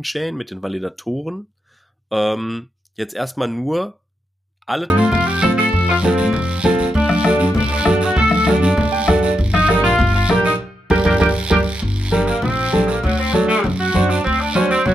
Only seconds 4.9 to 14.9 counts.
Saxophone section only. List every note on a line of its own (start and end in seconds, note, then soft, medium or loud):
4.97 5.11 F4 medium
5.12 5.26 F4 loud
5.27 5.42 G4 medium
5.42 5.49 A4 loud
5.58 5.86 A4 loud
5.89 5.96 F4 loud
6.05 6.61 C4 medium
6.95 7.52 D4 medium
7.57 7.71 D4 medium
7.72 8.00 D4 medium
8.03 8.17 F#4 medium
8.18 8.46 A4 loud
8.49 9.20 D4 medium
9.54 9.82 D#4 loud
9.84 10.12 F4 loud
10.14 10.28 F4 medium
10.30 10.44 G4 medium
10.46 10.52 D#4 medium
10.91 10.98 A#3 medium
10.91 10.98 D4 medium
10.91 10.98 G4 medium
11.06 11.13 A#3 loud
11.06 11.13 D4 loud
11.06 11.14 G4 medium
11.21 11.28 A#3 medium
11.21 11.29 D4 medium
11.21 11.28 G4 medium
11.51 11.59 A#3 medium
11.51 11.59 D4 loud
11.51 11.59 G4 medium
12.11 12.26 G3 medium
12.27 12.42 A#3 medium
12.42 12.87 C4 medium
12.88 13.03 A#3 medium
13.04 13.18 F#3 medium
13.18 13.33 C4 medium
13.34 13.49 F#3 medium
13.49 13.64 A3 medium
13.80 14.09 F#4 medium
14.09 14.25 D4 medium
14.25 14.40 C4 medium
14.40 14.55 D4 medium
14.55 14.70 C#4 medium
14.70 14.86 C4 medium
14.85 14.94 F#3 medium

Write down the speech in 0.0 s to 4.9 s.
Chain mit den Validatoren ähm, jetzt erstmal nur alle